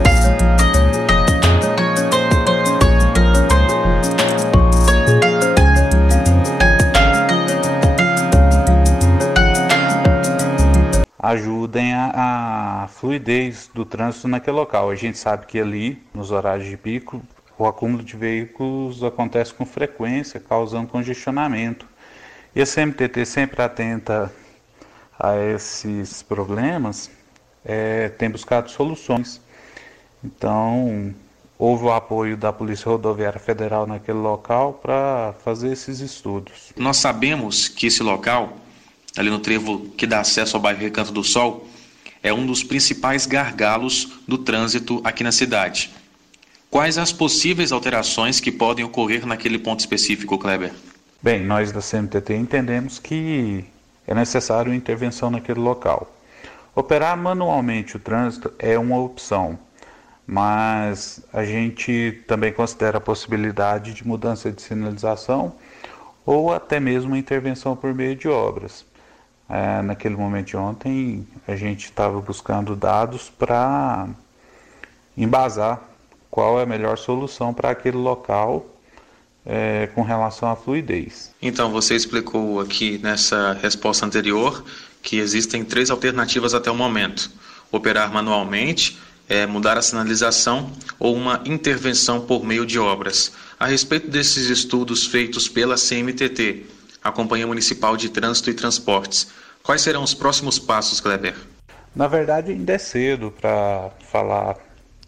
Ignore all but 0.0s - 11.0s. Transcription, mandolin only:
X:1
M:4/4
L:1/16
Q:"Swing 16ths" 1/4=87
K:Db
V:1 name="Mandolin"
f3 e3 e4 d2 c2 c2 | d2 B2 c8 d2 f2 | a6 a2 f2 e4 f2- | f4 z2 g2 f6 z2 |]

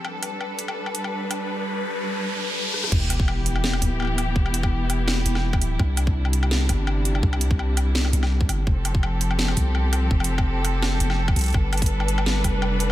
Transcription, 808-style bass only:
X:1
M:4/4
L:1/8
Q:"Swing 16ths" 1/4=167
K:Ephr
V:1 name="808-style bass" clef=bass
z8 | z8 | E,,,4- E,,, D,,,3 | E,,,4- E,,, E,,,2 D,,, |
C,,4- C,, G,,,3 | C,,4- C,, C,,2 G,,, | F,,,4- F,,, C,,3 | F,,,4- F,,, F,,,2 C,, |
G,,,4- G,,, F,,,3 |]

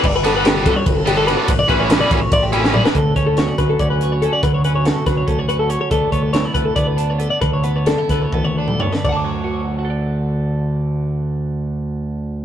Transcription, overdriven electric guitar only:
X:1
M:7/8
L:1/8
Q:1/4=142
K:D
V:1 name="Overdriven electric guitar"
z [D,G,B,D] [D,G,B,D] z2 [D,G,B,D] [D,G,B,D] | z [E,G,CE] [E,G,CE] z2 [E,G,CE] [E,G,CE] | z6 z | z6 z |
z6 z | z6 z | z6 z | z6 z |]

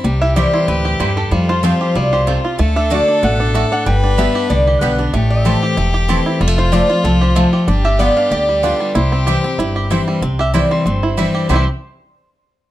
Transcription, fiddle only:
X:1
M:4/4
L:1/8
Q:"Swing" 1/4=189
K:C
V:1 name="Fiddle"
G8 | F8 | A8 | B6- B z |
G8 | F8 | G8 | G6- G z |
z8 | z8 |]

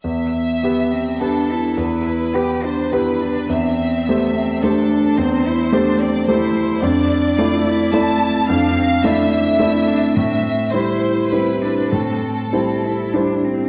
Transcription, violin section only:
X:1
M:3/4
L:1/8
Q:1/4=106
K:Am
V:1 name="Violin section"
e4 A2 | B3 c B2 | e4 A2 | c3 d c2 |
d4 a2 | f2 e4 | e2 c2 B2 | A4 z2 |]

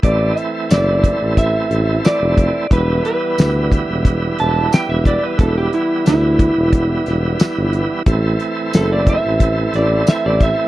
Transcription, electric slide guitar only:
X:1
M:4/4
L:1/16
Q:1/4=90
K:Em
V:1 name="Electric slide guitar"
d2 e2 d4 e4 d4 | B2 B4 z4 a2 g e d B | A G E2 E12 | z4 A d e4 d2 e d e2 |]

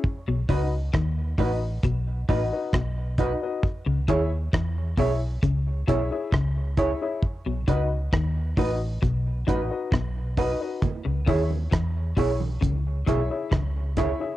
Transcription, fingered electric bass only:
X:1
M:4/4
L:1/16
Q:1/4=67
K:C#m
V:1 name="Fingered electric bass" clef=bass
z B,,, C,,2 D,,2 A,,,2 B,,,2 A,,, z B,,,3 z | z C,, D,,2 E,,2 B,,,2 C,,2 B,,, z C,,3 z | z B,,, C,,2 D,,2 A,,,2 B,,,2 A,,, z B,,,3 z | z C,, D,,2 E,,2 B,,,2 C,,2 B,,, z C,,3 z |]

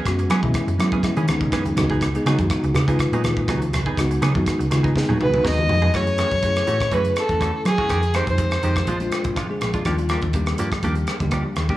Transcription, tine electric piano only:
X:1
M:4/4
L:1/16
Q:"Swing 16ths" 1/4=122
K:C#m
V:1 name="Tine electric piano"
[G,B,CF]2 z [G,B,CE]2 z [G,B,CE]2 [G,B,CE]2 [G,B,CD]4 [G,B,DF]2 | z [G,B,DG] [G,B,DF]2 [G,B,DF]2 z [G,D^EB]6 z3 | [G,B,DF]2 z [G,B,DF]2 z [G,B,D^E]2 [G,B,DG]2 [G,B,DF]6 | [A,CEG]3 z [A,CEG]3 z [A,CEG]2 z [A,CEA]3 z [A,CEG] |
z2 [_A,=C_E=G]3 z [A,CEG]2 z [^G,^B,=D^E]3 z [G,B,D^G]2 z | [=G,^A,=D^E]3 z [G,A,D=G]3 z [G,A,DG]2 z [G,A,DG]3 z [G,A,DG] |]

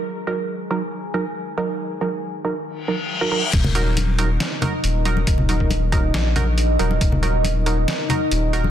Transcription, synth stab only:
X:1
M:4/4
L:1/16
Q:1/4=138
K:Ebm
V:1 name="Synth stab"
[G,EB]2 [G,EB]4 [G,EB] z3 [G,EB] z3 [G,EB]2- | [G,EB]2 [G,EB]4 [G,EB] z3 [G,EB] z2 [G,EB] [G,EB] z | z2 [G,EB]4 [G,EB] z3 [G,EB] z3 [G,EB]2- | [G,EB]2 [G,EB]4 [G,EB] z3 [G,EB] z3 [G,EB]2- |
[G,EB]2 [G,EB]4 [G,EB] z3 [G,EB] z3 [G,EB]2 |]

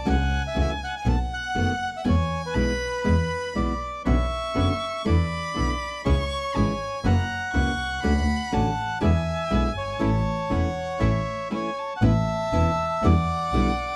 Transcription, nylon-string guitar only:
X:1
M:4/4
L:1/8
Q:1/4=120
K:A
V:1 name="Nylon-string guitar"
[C,E,A,CF] z [C,E,A,CF] z [B,,^D,A,B,F] z [B,,D,A,B,F] z | [B,,E,G,B,E] z [B,,E,G,B,E] z [B,,E,G,B,E] z [B,,E,G,B,E] z | [B,,D,B,CF] z [B,,D,B,CF] z [D,A,B,E] z [D,A,B,E] z | [C,E,G,CE] z [C,E,G,CE] z [C,E,^A,CF] z [C,E,A,CF] z |
[D,A,CF] z [D,A,CF] z [B,,D,G,B,E] z [B,,D,G,B,E] z | [E,A,CE] z [E,A,CE] z [E,A,CE] z [E,A,CE] z | [E,B,CE] z [E,B,CE] z [B,,D,=G,B,E] z [B,,D,G,B,E] z |]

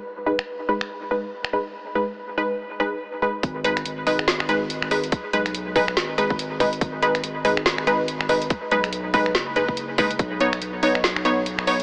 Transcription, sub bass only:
X:1
M:4/4
L:1/8
Q:"Swing 16ths" 1/4=142
K:G#m
V:1 name="Sub bass" clef=bass
z8 | z8 | G,,,2 G,,,6 | z B,,,3 G,,,4 |
G,,,2 G,,,6 | z B,,,3 F,,,4 | B,,,2 B,,,6 |]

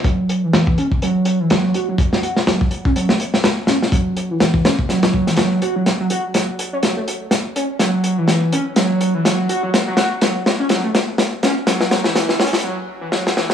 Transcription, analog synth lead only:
X:1
M:4/4
L:1/16
Q:"Swing 16ths" 1/4=124
K:E
V:1 name="Analog synth lead" clef=bass
F,3 E,3 C z F,3 E, F,2 F F, | z F, F z F, z2 C F, A, z4 C z | F,3 E,3 C z F,3 E, F,2 F F, | z F, F z F, z2 C F, A, z4 C z |
F,3 E,3 C z F,3 E, F,2 F F, | z F, F z F, z2 C F, A, z4 C z | F,3 E,3 C z F, z2 E, F, z E, F, |]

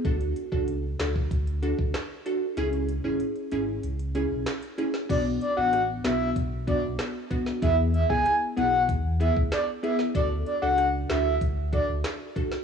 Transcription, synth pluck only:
X:1
M:4/4
L:1/16
Q:1/4=95
K:Bdor
V:1 name="Synth pluck"
[DFA] z2 [DFA] z2 [DFA] z3 [DFA] z3 [DFA] z | [CEG] z2 [CEG] z2 [CEG] z3 [CEG] z3 [CEG] z | [B,DF] z2 [B,DF] z2 [B,DF] z3 [B,DF] z3 [B,DF] z | [B,EG] z2 [B,EG] z2 [B,EG] z3 [B,EG] z3 [B,EG] z |
[DFA] z2 [DFA] z2 [DFA] z3 [DFA] z3 [DFA] z |]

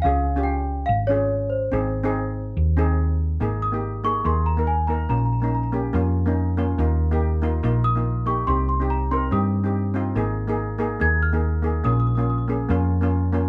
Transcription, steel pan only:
X:1
M:4/4
L:1/16
Q:"Swing 16ths" 1/4=142
K:Ab
V:1 name="Steel pan"
[DFA]2 z [DFG]4 z3 [DFA]4 z2 | [CEA]2 z [CEA]4 z3 [CEA]4 z2 | [B,EA]2 z [B,EG]2 z [B,EA] z [B,EA]2 z [B,EB]2 z [B,EB] z | [B,DF]2 z [B,DE]2 z [B,DG] z [B,DF]2 z [B,DE]2 z [B,DF] z |
[B,EF]2 z [B,EG]2 z [B,EF] z [B,EF]2 z [B,EF]2 z [B,EG] z | [CEG]2 z [CEG]2 z [CEB] z [CEG]2 z [CEG]2 z [CEF] z | [B,EA]2 z [B,EA]2 z [B,EA] z [B,EA]2 z [B,EA]2 z [B,EA] z | [B,DF]2 z [B,DF]2 z [B,DA] z [B,DF]2 z [B,DF]2 z [B,DF] z |]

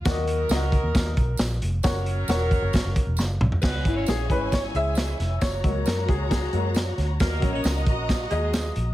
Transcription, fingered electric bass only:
X:1
M:4/4
L:1/16
Q:1/4=134
K:C#dor
V:1 name="Fingered electric bass" clef=bass
D,,4 C,,3 D,, D,,2 B,,,2 A,,,2 ^E,,,2 | F,,,4 E,,,3 F,,, G,,, F,,, z E,,, F,,,2 ^B,,, z | C,,2 G,,,2 A,,,2 G,,,4 C,,4 ^E,,,2 | F,,,2 C,,2 F,,2 C,,4 F,,4 =D,,2 |
D,,2 A,,,2 C,,2 A,,,4 D,,4 A,,,2 |]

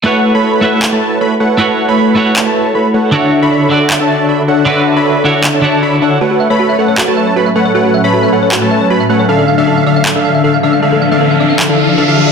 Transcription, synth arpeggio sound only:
X:1
M:4/4
L:1/16
Q:1/4=156
K:A
V:1 name="Synth arpeggio sound"
z16 | z16 | z16 | z16 |
F F e c F e A c F F e c F e A c | F F e c F e A c F F e c F e A c | A A =f e A f d e A A f e A f d e | A A =f e A f d e A A d d A e e d |]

